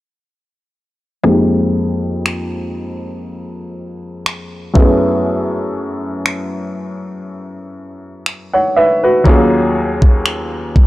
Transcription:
1.24 grand piano F2 G#3 A#3 C4
1.28 grand piano D#4 G4
2.26 finger snap
4.26 finger snap
4.74 grand piano F#2 A3 B3 C#4, kick
4.78 grand piano E4 G#4
6.26 finger snap
8.26 finger snap
8.53 grand piano C#5 F#5
8.76 grand piano B4 E5
9.04 grand piano F#4 B4
9.24 grand piano D#2 F#3 A#3 C#4, kick
9.28 grand piano F4 G#4
10.02 kick
10.26 finger snap
10.76 kick

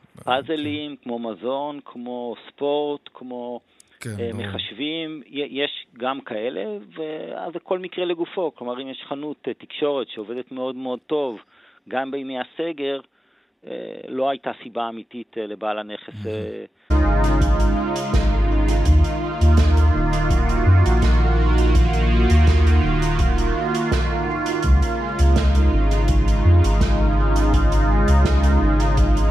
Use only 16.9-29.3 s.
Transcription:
Already playing: sub bass C#2, analog synth pad C#3 G#3 D#4 F4
17.05 sub bass G#1
17.24 closed hi-hat
17.41 kick, closed hi-hat
17.60 closed hi-hat
17.96 closed hi-hat
18.13 sub bass G#1, kick, snare, closed hi-hat
18.68 closed hi-hat
18.85 sub bass D#2, analog synth pad D#3, kick, closed hi-hat
19.04 closed hi-hat
19.28 analog synth pad A#3
19.41 sub bass D#2, closed hi-hat
19.57 kick, snare, closed hi-hat
19.77 closed hi-hat
19.94 sub bass D#1
20.13 analog synth pad F#4, closed hi-hat
20.30 kick, closed hi-hat
20.49 closed hi-hat
20.66 sub bass F#2
20.85 sub bass A#1, closed hi-hat
21.02 kick, snare, closed hi-hat
21.58 closed hi-hat
21.75 kick, closed hi-hat
21.93 closed hi-hat
22.30 sub bass D#2, closed hi-hat
22.47 kick, snare, closed hi-hat
22.67 closed hi-hat
22.83 sub bass D#1
23.02 closed hi-hat
23.19 kick, closed hi-hat
23.38 closed hi-hat
23.75 closed hi-hat
23.91 kick, snare, closed hi-hat
24.46 closed hi-hat
24.63 sub bass C#2, analog synth pad C#3, kick, closed hi-hat
24.82 closed hi-hat
24.98 analog synth pad G#3
25.19 sub bass C#2, analog synth pad D#4, closed hi-hat
25.36 kick, snare, closed hi-hat
25.55 closed hi-hat
25.72 sub bass G#1
25.91 closed hi-hat
26.08 kick, closed hi-hat
26.28 closed hi-hat
26.45 sub bass F2
26.64 sub bass G#1, closed hi-hat
26.81 kick, snare, closed hi-hat
27.36 closed hi-hat
27.53 kick, closed hi-hat
27.72 closed hi-hat
28.08 sub bass C#2, closed hi-hat
28.25 kick, snare, closed hi-hat
28.44 closed hi-hat
28.61 sub bass G#1
28.80 closed hi-hat
28.97 sub bass G#1, kick, closed hi-hat
29.17 closed hi-hat

